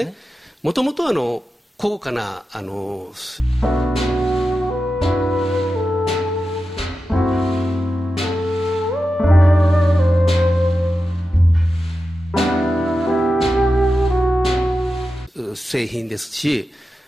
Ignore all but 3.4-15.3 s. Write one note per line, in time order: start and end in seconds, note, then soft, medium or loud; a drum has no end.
3.40 4.97 B1 medium
3.62 7.08 A3 soft
3.62 7.12 B3 soft
3.62 5.00 D4 soft
3.62 5.03 F#4 soft
3.95 4.72 F#4 medium
3.95 brush sweep soft
3.95 snare soft
3.95 hi-hat pedal soft
4.71 5.77 B4 medium
5.01 6.74 F#2 soft
5.01 7.12 D4 soft
5.01 7.11 E4 soft
5.01 7.13 F#4 soft
5.01 brush sweep soft
5.01 snare soft
5.76 6.80 A4 medium
6.07 brush sweep soft
6.07 snare soft
6.07 hi-hat pedal soft
6.77 muted upright bass stroke soft
6.77 snare soft
7.10 9.18 F#2 medium
7.10 9.18 A3 soft
7.10 9.22 C4 soft
7.10 9.23 E4 soft
7.10 brush sweep soft
7.15 9.24 F#4 soft
8.17 brush sweep soft
8.17 snare soft
8.17 hi-hat pedal soft
8.23 8.96 A4 medium
8.95 10.00 D5 medium
9.19 11.30 A3 soft
9.19 brush sweep soft
9.23 11.28 F2 medium
9.23 11.32 D4 soft
9.23 11.34 D#4 soft
9.31 11.36 G4 soft
9.99 11.01 C5 medium
10.27 brush sweep soft
10.27 snare soft
10.27 hi-hat pedal soft
11.33 13.37 E2 medium
11.33 brush sweep soft
12.34 15.27 G3 soft
12.34 13.05 B3 soft
12.34 15.27 D4 soft
12.34 brush sweep soft
12.34 snare soft
12.34 hi-hat pedal soft
12.39 13.09 E4 medium
12.39 15.27 F#5 soft
13.07 15.27 B3 soft
13.07 15.27 E4 soft
13.07 14.09 G4 medium
13.40 15.27 B1 medium
13.40 brush sweep soft
13.40 snare soft
14.10 15.11 F#4 medium
14.44 brush sweep soft
14.44 snare soft
14.44 hi-hat pedal soft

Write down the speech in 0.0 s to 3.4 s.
でねもともとあの高価なあの